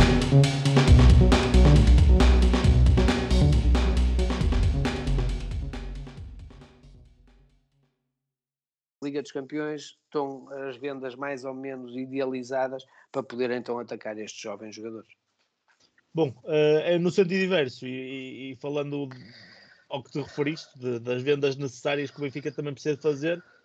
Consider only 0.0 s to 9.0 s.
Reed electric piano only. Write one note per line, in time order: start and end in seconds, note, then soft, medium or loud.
0.32 0.41 C#3 medium
0.65 0.86 C#3 medium
0.88 1.20 B2 medium
1.21 1.30 F#3 medium
1.54 1.64 F#3 medium
1.65 1.74 D3 loud
1.76 1.81 A2 medium
2.09 2.18 F#3 medium
2.42 2.63 F#3 medium
2.64 2.96 B2 medium
2.97 3.06 F#3 medium
3.30 3.40 F#3 medium
3.41 3.50 D3 loud
3.52 3.58 A2 medium
3.85 3.94 F#3 medium
4.18 4.39 F#3 medium
4.40 4.73 F#2 medium
4.74 4.83 C#3 medium
5.07 5.17 C#3 medium
5.18 5.27 B2 loud
5.29 5.34 E2 medium
5.62 5.71 C#3 medium
5.95 6.16 C#3 medium
6.16 6.49 F#2 medium
6.50 6.59 C#3 medium
6.83 6.93 C#3 medium
6.94 7.03 B2 loud
7.06 7.11 E2 medium
7.39 7.48 C#3 medium
7.72 7.93 C#3 medium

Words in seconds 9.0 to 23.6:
Liga dos Campeões estão as vendas mais ou menos idealizadas para poder então atacar estes jovens jogadores. Bom, uh, no sentido diverso e, e falando ao que te referiste, de, das vendas necessárias que o Benfica também precisa fazer,